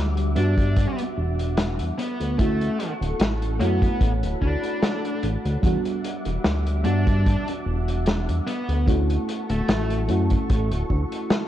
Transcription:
Already playing: D2 G3 B3 D4 F#4 E5 F#5 D6
0.17 closed hi-hat
0.35 G2 G3 B3 D4 F#4, closed hi-hat
0.58 kick, closed hi-hat
0.76 kick, closed hi-hat
0.98 closed hi-hat
1.18 E1
1.39 closed hi-hat
1.57 snare, closed hi-hat
1.79 E2, closed hi-hat
1.98 B3 A4 C#6, closed hi-hat
2.20 D2, closed hi-hat
2.37 A3 C#4 E4 F#4, kick, closed hi-hat
2.61 closed hi-hat
2.80 closed hi-hat
3.01 D1, closed hi-hat
3.20 A1, snare, closed hi-hat
3.42 closed hi-hat
3.59 F#2 A3 B3 E4 F#4 C#5 B5, closed hi-hat
3.82 kick, closed hi-hat
4.01 A1, kick, closed hi-hat
4.23 D1, closed hi-hat
4.42 D2 D4, kick
4.63 closed hi-hat
4.83 snare, closed hi-hat
5.05 closed hi-hat
5.23 A1, closed hi-hat
5.45 D2, closed hi-hat
5.62 E2 G3 B3 D4 F#4 E5 D6, kick, closed hi-hat
5.85 closed hi-hat
6.04 closed hi-hat
6.25 E1, closed hi-hat
6.44 D2, snare, closed hi-hat
6.66 closed hi-hat
6.83 G2 G3 B3 D4 F#4, closed hi-hat
7.07 kick, closed hi-hat
7.26 kick, closed hi-hat
7.48 closed hi-hat
7.66 E1
7.88 closed hi-hat
8.06 snare, closed hi-hat
8.28 E2, closed hi-hat
8.47 B3 A4 C#6, closed hi-hat
8.69 D2, closed hi-hat
8.86 A3 C#4 E4 F#4, kick, closed hi-hat
9.10 closed hi-hat
9.29 closed hi-hat
9.50 D1 A3, closed hi-hat
9.68 A1, snare, closed hi-hat
9.90 closed hi-hat
10.08 F#2 A3 C#4 E4 F#4, closed hi-hat
10.30 kick, closed hi-hat
10.50 A1, kick, closed hi-hat
10.71 D1, closed hi-hat
10.90 D2, kick
11.12 closed hi-hat
11.30 snare, closed hi-hat

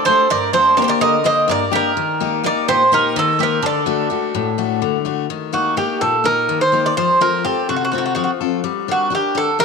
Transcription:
Already playing: D3
0.05 A3 D4 G4 A4 C5
0.30 G2 A#4 D5
0.53 A#3 D4 G4 A4 C5
0.77 A#3 D4 G4 A#4 D5
0.82 A4 C5
0.88 A#4 D5
1.01 D3 A#4 D#5
1.24 A#3 D4 G4 C5 D#5
1.48 G2 A#4 D5
1.72 A#3 D4 G4 A#4
1.97 D#3
2.20 A#3 D#4 G4
2.44 A#3 D#4 G4 A#4 D5
2.68 A#2 G4 C5
2.92 A#3 D#4 G4 A#4
3.16 D#3 D#4 A4
3.39 A#3 D#4 G4
3.43 A#4
3.62 D3 A4 D5
3.86 A3 D4 F#4
4.10 A3 D4 F#4
4.35 A2
4.58 A3 D4 F#4
4.82 D3
5.05 A3 D4 F#4
5.30 D#3
5.53 A#3 D#4 F#4 G4
5.77 A#3 D#4 G4
6.01 A#2 A4
6.24 A#3 D#4 G4 A#4
6.49 D#3
6.61 C5
6.72 A#3 D#4 G4
6.86 D5
6.97 F3 C5
7.21 C4 F4 A4 A#4
7.45 C4 F4 G4 A4
7.69 C3 F#4
7.76 F#4
7.85 F#4
7.92 C4 F4 F#4 A4
7.98 F#4
8.06 F#4
8.15 F3 F#4
8.24 F#4
8.41 C4 F4 A4
8.64 G3
8.88 D4 F#4 G4 A#4
9.10 D4 G4 A#4
9.15 G4
9.35 D3 A4
9.59 D4 G4 A#4

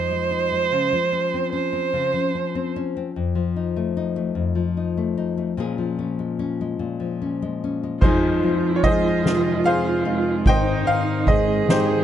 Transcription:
Already playing: F2 F3 D#4 C5
0.11 G#3
0.31 D#4
0.52 G#3
0.72 C#3
0.93 F3
1.12 C#4
1.34 C4
1.53 C#4 C5
1.73 C4
1.93 C#3
2.14 F3
2.35 C#4
2.55 C4
2.76 C#4
2.97 C4
3.16 F2
3.35 F3
3.56 D#4
3.76 A3
3.97 D#4
4.16 A3
4.35 F2
4.55 F3
4.77 D#4
4.97 A3
5.17 D#4
5.37 A3
5.57 A#2 F3 G#3 C#4 G#4
5.78 F3
5.99 C#4
6.19 G#3
6.39 C#4
6.61 G#3
6.79 A#2
7.00 F3
7.22 C#4
7.42 G#3
7.64 C#4
7.83 G#3
8.01 F2 F3 G#3 D#4 F4 G#4 C5, kick, crash
8.43 F3 C4, ride
8.76 C#5
8.83 G#3 G#4 C5 D#5, kick, ride
9.23 C3 F4, snare, ride
9.64 C4 G#4 C5 F5, ride
10.05 G#3 D#4, ride
10.45 G#2 D#3 C4 D#4 G5, kick, ride
10.49 C5 D#5
10.86 D#3 C4 F5, ride
11.27 G#3 C4 G#4 D#5, kick, ride
11.66 G#2 C5, snare, ride
11.70 D#4 G4

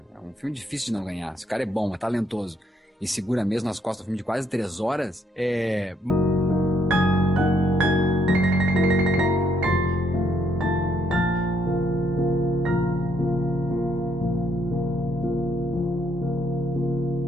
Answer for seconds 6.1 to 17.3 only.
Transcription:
Already playing: F#1 F#2 F#3 A#3 D#4 D#5 A#5 D#6
6.49 F#3 A#3 D#4
6.91 F#1 F#2 G#5 D#6 G#6
7.36 F#3 A#3 D#4 F#5 F#6
7.80 F#3 A#3 D#4 G#5 G#6
8.28 F#1 F#2 A#6
8.35 C7
8.43 A#6
8.52 C7
8.60 A#6
8.68 C7
8.74 F#3 A#3 E4 A#6
8.83 C7
8.90 A#6
8.99 C7
9.06 A#6
9.14 C7
9.18 F#3 A#3 E4 A#5 A#6
9.63 F1 F2 C6 A6 C7
10.13 D#3 A3 F4
10.61 D#3 A3 F4 A5 A6
11.09 A#1 A#2 A5 F6 A6
11.66 C#3 A#3 F4
12.17 C#3 A#3 F4
12.65 A#1 A#2 A#5 F6 A#6
13.19 C#3 A#3 F4
13.70 C#3 A#3 F4
14.20 A#1 A#2
14.71 C#3 A#3 F4
15.23 C#3 A#3 F4
15.73 A#1 A#2
16.21 C#3 A#3 F4
16.75 C#3 A#3 F4

